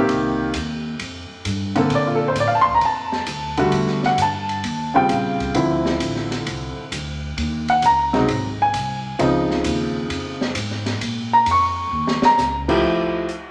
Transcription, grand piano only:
Already playing: D#3 A#3 C4 G4
1.75 D3 A#3 C4 A4
1.95 D5
2.07 F4
2.15 A4
2.28 C5
2.40 D5
2.47 F5
2.55 A5
2.61 C6
2.75 A#5
2.85 A5
3.57 D3 G3 A3 F#4
4.06 F#5
4.22 A5
4.94 C#3 G3 C4 F4 G5
5.54 D3 F3 C4 E4
7.70 F#5
7.86 A#5
8.13 C3 F#3 G#3 D#4
8.62 G#5
9.19 C#3 F3 C4 D#4
11.33 A#5
11.51 C#6
12.25 A#5
12.68 F3 A3 E4 G4

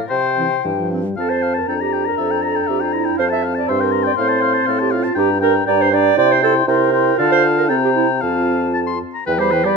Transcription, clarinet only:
0.38 C4
0.92 C4
1.18 A4
1.30 C5
1.57 A#4
1.68 A4
1.81 G4
2.07 A#4
2.19 A4
2.69 G4
2.82 F4
2.94 E4
3.19 C5
3.32 E5
3.58 D5
3.69 C5
3.81 A#4
4.06 D5
4.19 C5
4.68 A4
4.81 G4
4.94 F4
5.18 G4
5.42 A#4
5.67 D5
5.81 C5
5.93 D5
6.18 D5
6.31 C5
6.43 A4
6.68 A#4
7.19 A4
7.32 C5
7.58 A#4
7.70 A4
7.84 G4
7.95 E4
8.23 F4
9.27 B4
9.40 C5
9.66 D5

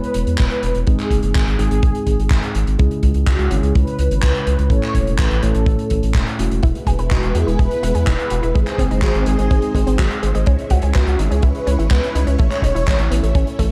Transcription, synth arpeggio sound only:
6.63 E4
6.87 G#4
6.99 B4
7.11 D#4
7.35 F#4
7.47 E4
7.59 G#4
7.83 E4
7.95 G#4
8.07 D#4
8.31 F#4
8.43 E4
8.55 G#3
8.79 C4
8.91 D#4
9.03 F#3
9.27 G#3
9.39 G#3
9.51 C4
9.75 G#3
9.87 C4
9.99 F#3
10.23 G#3
10.35 G#3
10.47 C#4
10.71 F#4
10.83 G#4
10.95 B3
11.19 D#4
11.31 C#4
11.43 E4
11.67 C#4
11.79 E4
11.91 B3
12.15 D#4
12.27 C#4
12.39 A3
12.63 D#4
12.75 E4
12.87 G#3
13.11 B3
13.23 A3
13.35 C#4
13.59 A3

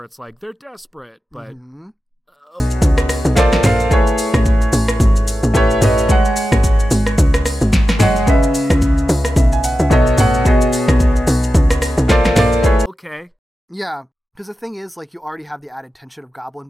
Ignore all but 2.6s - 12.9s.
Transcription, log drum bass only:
Already playing: B1
2.82 C#2
3.25 B1
3.64 A#1
4.34 A1
4.73 A1
5.00 G#1
5.43 A1
5.55 A1
5.82 A1
6.52 G#1
6.91 G#1
7.18 C#2
7.61 G#1
8.00 F#1
8.70 C#2
9.09 C#2
9.36 B1
9.80 C#2
9.91 B1
10.18 A1
10.88 B1
11.27 B1
11.55 C#2
11.98 B1
12.36 A#1

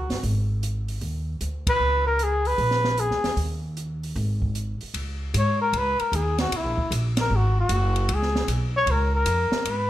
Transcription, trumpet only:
Already playing: F#4
1.69 B4
2.07 A#4
2.23 G#4
2.47 B4
3.00 G#4
5.38 C#5
5.61 A#4
5.77 B4
6.00 A#4
6.15 G#4
6.41 F#4
6.57 E4
7.21 A#4
7.36 F#4
7.61 F#4
8.15 G#4
8.77 C#5
8.91 A#4
9.15 A#4
9.71 B4

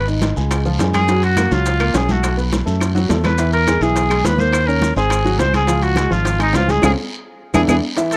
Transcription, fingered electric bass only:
Already playing: G#1
0.37 C#2
0.80 F#2
1.51 C#2
1.94 B1
2.67 F#2
3.10 E2
3.81 B1
4.24 D#2
4.96 G#1
5.40 C#2
6.11 G#1
6.54 C#2
6.83 C#2
7.55 E2
7.69 E2

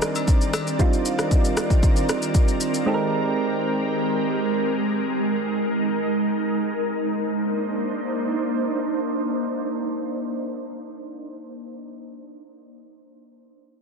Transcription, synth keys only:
Already playing: G3 C4 D4 D#4 A#4
0.79 G3 C4 D4 D#4 F4
2.86 G#3 C4 D#4 G4 A4
2.94 A#4

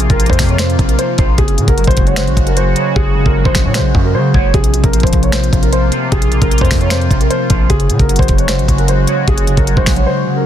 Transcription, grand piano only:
0.10 A#4
0.30 C5
0.50 C#5
0.59 C5
0.89 A#4
0.99 C5
1.38 G#4
1.68 A#4
1.88 C5
2.07 C#5
2.17 C5
2.47 A#4
2.57 C5
2.96 G#4
3.26 A#4
3.46 C5
3.65 C#5
3.75 C5
4.05 A#4
4.15 C5
4.54 G#4
4.84 A#4
5.04 C5
5.23 C#5
5.33 C5
5.63 A#4
5.73 C5
6.12 G#4
6.42 A#4
6.61 C5
6.81 C#5
6.91 C5
7.20 A#4
7.30 C5
7.70 G#4
8.00 A#4
8.19 C5
8.39 C#5
8.49 C5
8.78 A#4
8.89 C5
9.28 G#4
9.57 A#4
9.77 C5
9.97 C#5
10.07 C5
10.36 A#4

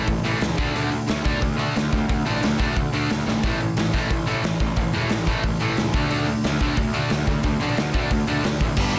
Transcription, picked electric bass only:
0.08 A1
0.25 A1
0.41 C#2
0.58 D2
0.75 D2
1.09 D2
1.25 D2
1.42 D2
1.76 D2
1.93 D2
2.10 D2
2.26 A1
2.43 D2
2.60 D2
2.77 D2
2.93 D2
3.11 D2
3.27 A1
3.43 A1
3.77 A1
3.94 A1
4.11 A1
4.44 A1
4.60 A1
4.77 A1
4.94 E1
5.11 A1
5.27 A1
5.44 A1
5.61 A1
5.78 C#2
5.94 D2
6.11 D2
6.44 D2
6.61 D2
6.77 D2
7.11 D2
7.27 D2
7.44 D2
7.61 A1
7.77 D2
7.94 D2
8.11 D2
8.27 D2
8.44 D2
8.61 A1
8.77 G1
8.94 G1

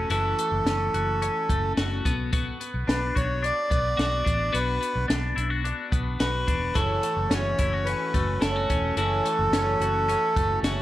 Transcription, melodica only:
0.10 A4
2.88 B4
3.17 C#5
3.45 D5
4.54 B4
6.20 B4
6.75 A4
7.29 C#5
7.84 B4
8.41 A4
8.97 A4

